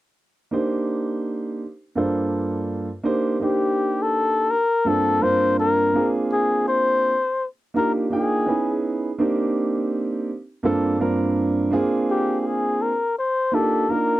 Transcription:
0.51 1.61 A#3 medium
0.51 1.61 D4 medium
0.51 1.62 D#4 medium
0.51 1.62 G4 medium
0.51 1.62 C5 medium
1.95 2.86 G2 medium
1.95 2.86 A#3 medium
1.95 2.86 D4 medium
1.95 2.87 F4 medium
1.95 2.87 A4 medium
1.95 2.87 C5 medium
3.03 3.35 A#3 medium
3.03 3.35 D4 medium
3.03 3.35 D#4 medium
3.03 3.36 G4 medium
3.03 3.36 C5 medium
3.40 4.50 A#3 medium
3.40 4.50 D4 medium
3.40 4.50 D#4 medium
3.40 4.51 G4 medium
3.40 4.51 C5 medium
3.44 4.04 G4 medium
4.03 4.53 A4 loud
4.51 4.89 A#4 loud
4.85 5.16 G2 medium
4.85 5.16 A#3 medium
4.85 5.16 C4 medium
4.85 5.17 D4 medium
4.85 5.17 F4 medium
4.85 5.17 A4 medium
4.85 5.24 A4 loud
5.20 5.93 G2 medium
5.20 5.92 A#3 medium
5.20 5.92 C4 medium
5.20 5.93 D4 medium
5.20 5.94 F4 medium
5.20 5.95 A#4 medium
5.20 5.58 C5 loud
5.60 6.13 A#4 loud
5.94 7.11 A#3 medium
5.94 7.11 C4 medium
5.94 7.12 D4 medium
5.94 7.12 F4 medium
5.94 7.12 G#4 medium
6.32 6.65 G#4 medium
6.68 7.47 C5 loud
7.74 8.05 A#3 medium
7.74 8.05 D4 medium
7.74 8.06 D#4 medium
7.74 8.06 F4 medium
7.74 8.06 G4 medium
7.74 7.93 A#4 medium
8.10 8.47 A#3 medium
8.10 8.47 D4 medium
8.10 8.45 D#4 medium
8.10 8.48 F4 medium
8.10 8.81 G#4 medium
8.10 8.48 G5 medium
8.46 9.08 B3 medium
8.46 9.08 C#4 medium
8.46 9.08 D#4 medium
8.46 9.09 E4 medium
8.46 9.09 G#4 medium
9.18 10.28 A#3 medium
9.18 10.28 C4 medium
9.18 10.29 D4 medium
9.18 10.29 D#4 medium
9.18 10.29 G4 medium
10.63 10.94 G2 medium
10.63 10.94 A#3 medium
10.63 10.94 C4 medium
10.63 10.95 D4 medium
10.63 10.95 F4 medium
10.63 10.95 A4 medium
10.99 11.72 G2 medium
10.99 11.69 A#3 medium
10.99 11.70 C4 medium
10.99 11.71 D4 medium
10.99 11.71 F4 medium
10.99 11.73 A#4 medium
11.71 12.89 A#3 medium
11.71 12.89 C4 medium
11.71 12.90 D4 medium
11.71 12.90 F4 medium
11.71 12.90 G#4 loud
12.10 12.41 G4 medium
12.41 12.48 G4 medium
12.46 12.84 G#4 medium
12.82 13.18 A#4 medium
13.19 13.56 C5 medium
13.52 13.83 A#3 medium
13.52 13.83 D4 medium
13.52 13.83 D#4 medium
13.52 13.84 F4 medium
13.52 13.84 G4 medium
13.52 13.92 A4 medium
13.89 14.20 A#3 medium
13.89 14.20 D4 medium
13.89 14.20 D#4 medium
13.89 14.20 F4 medium
13.89 14.20 A#4 medium

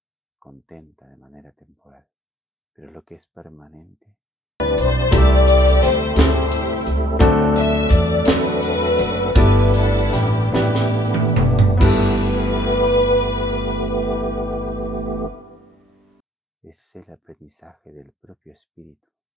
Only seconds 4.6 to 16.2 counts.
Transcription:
4.60 4.73 D2 loud
4.60 5.12 C3 medium
4.60 5.08 G3 medium
4.60 5.08 C4 medium
4.60 5.12 C4 loud
4.60 5.08 D4 medium
4.60 5.14 D4 medium
4.60 5.08 E4 medium
4.60 5.12 E4 loud
4.60 4.74 F#4 medium
4.60 4.77 B4 loud
4.60 5.14 B4 loud
4.60 5.08 D5 medium
4.60 5.14 F#5 medium
4.78 5.10 B1 medium
4.78 5.14 C5 loud
4.78 closed hi-hat soft
5.11 5.78 C2 loud
5.11 6.12 C3 medium
5.11 7.17 G3 medium
5.11 5.77 A3 medium
5.11 7.17 A3 medium
5.11 5.77 C4 medium
5.11 7.17 C4 medium
5.11 5.77 E4 medium
5.11 7.17 E4 medium
5.11 5.77 G4 medium
5.11 6.14 G4 medium
5.11 5.78 A4 medium
5.11 7.17 A4 medium
5.11 6.13 A4 medium
5.11 kick loud
5.11 closed hi-hat loud
5.16 5.83 D5 loud
5.48 closed hi-hat medium
5.82 6.14 D2 medium
5.82 6.18 C5 loud
5.82 snare soft
5.82 closed hi-hat medium
6.15 6.82 D2 loud
6.15 6.81 A3 medium
6.15 6.81 C4 medium
6.15 6.81 E4 medium
6.15 6.82 G4 medium
6.15 6.23 G#4 medium
6.15 snare loud
6.15 closed hi-hat medium
6.20 7.18 E4 medium
6.20 7.18 G4 medium
6.20 6.92 C5 loud
6.24 6.85 A4 medium
6.52 closed hi-hat medium
6.86 7.18 C#2 medium
6.86 closed hi-hat soft
7.19 7.87 D2 loud
7.19 8.22 D3 medium
7.19 9.32 F#3 medium
7.19 7.85 A3 loud
7.19 9.32 A3 medium
7.19 7.85 C4 medium
7.19 9.32 C4 medium
7.19 7.86 D4 loud
7.19 9.32 D4 medium
7.19 7.86 F#4 loud
7.19 7.86 A4 loud
7.19 9.32 A4 loud
7.19 kick loud
7.19 closed hi-hat loud
7.56 7.89 E5 loud
7.56 closed hi-hat medium
7.91 8.23 E2 loud
7.91 8.27 D5 loud
7.91 kick medium
7.91 closed hi-hat medium
8.25 8.95 E2 medium
8.25 8.94 A3 medium
8.25 8.94 C4 medium
8.25 8.94 D4 medium
8.25 8.94 F#4 medium
8.25 9.33 F#4 medium
8.25 9.37 B4 loud
8.25 8.94 D5 medium
8.25 snare loud
8.25 closed hi-hat medium
8.63 closed hi-hat soft
8.99 9.33 F#1 medium
8.99 closed hi-hat soft
9.35 10.09 G1 loud
9.35 10.49 G2 medium
9.35 11.76 E3 medium
9.35 11.77 A3 medium
9.35 11.76 B3 medium
9.35 10.08 B3 medium
9.35 11.76 D4 medium
9.35 10.08 D4 medium
9.35 10.50 D4 medium
9.35 10.08 E4 medium
9.35 10.50 E4 medium
9.35 11.77 G4 medium
9.35 10.08 G4 medium
9.35 10.08 A4 loud
9.35 9.72 B4 loud
9.35 kick loud
9.35 closed hi-hat loud
9.74 10.14 A4 medium
9.74 closed hi-hat medium
10.13 10.49 A1 loud
10.13 10.54 G4 medium
10.13 snare soft
10.13 closed hi-hat medium
10.52 11.32 A1 loud
10.52 11.31 B3 medium
10.52 11.78 B3 medium
10.52 11.31 D4 medium
10.52 11.31 E4 medium
10.52 11.78 E4 medium
10.52 11.32 G4 medium
10.52 11.45 G4 medium
10.52 11.32 B4 medium
10.52 snare medium
10.75 snare medium
11.14 mid tom medium
11.36 11.77 F#1 medium
11.36 mid tom loud
11.59 floor tom loud
11.77 15.26 G1 loud
11.77 15.26 G2 medium
11.77 15.25 E3 medium
11.77 15.22 B3 medium
11.77 15.24 E4 medium
11.77 kick loud
11.77 crash medium
11.81 15.26 A3 medium
11.81 15.26 B3 medium
11.81 15.26 G4 loud
11.81 15.27 G4 medium
11.81 15.29 A4 loud
11.81 15.26 B4 loud

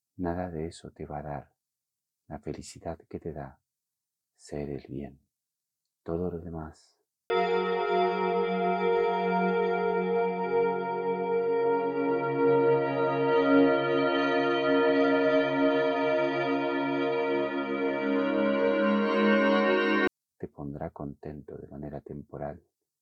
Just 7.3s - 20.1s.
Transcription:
7.30 9.21 F#3 medium
7.30 9.20 F#4 medium
7.30 10.92 G#4 medium
7.30 20.08 A#4 medium
7.30 10.71 F5 medium
9.21 16.41 C#3 medium
9.74 19.16 C#4 medium
10.47 16.41 F4 medium
11.19 17.56 D#5 medium
16.40 20.08 G#3 medium
16.74 20.08 C#5 medium
17.19 20.08 D#4 medium
17.68 20.08 F#4 medium

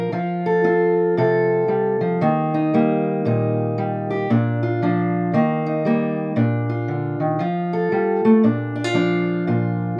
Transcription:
0.00 0.11 A#2 medium
0.00 0.11 F3 medium
0.00 0.11 D4 medium
0.00 0.11 F4 medium
0.00 0.10 A#4 medium
0.12 1.68 F3 medium
0.12 0.63 F4 medium
0.46 1.17 A4 medium
0.64 2.18 C4 medium
0.64 2.18 F4 medium
1.17 2.21 C3 medium
1.17 2.19 A4 medium
1.68 2.00 G3 medium
2.01 2.20 F3 medium
2.21 4.26 D#3 medium
2.21 2.74 A#3 medium
2.54 3.25 D#4 medium
2.74 3.77 G3 medium
2.74 4.30 A#3 medium
3.25 4.26 A#2 medium
3.25 4.27 D#4 medium
3.78 4.27 G3 medium
4.10 4.29 G4 medium
4.30 5.31 A#2 medium
4.30 4.81 D4 medium
4.63 5.31 F4 medium
4.82 5.33 F3 medium
4.82 5.31 D4 medium
5.33 6.34 D#3 medium
5.33 5.85 A#3 medium
5.66 6.35 D#4 medium
5.85 6.34 G3 medium
5.85 6.36 A#3 medium
6.36 7.38 A#2 medium
6.36 7.38 D4 medium
6.69 7.38 F4 medium
6.88 7.20 D3 medium
7.20 7.40 D#3 medium
7.39 7.91 F3 medium
7.39 8.42 F4 medium
7.73 8.42 A4 medium
7.92 8.24 G3 medium
8.25 8.44 A3 medium
8.43 9.47 A#2 medium
8.43 8.76 D4 medium
8.76 8.84 D4 medium
8.84 9.47 F4 soft
8.94 9.98 F3 medium
8.94 9.99 D4 medium
9.47 9.99 A#2 medium
9.47 9.99 F4 medium

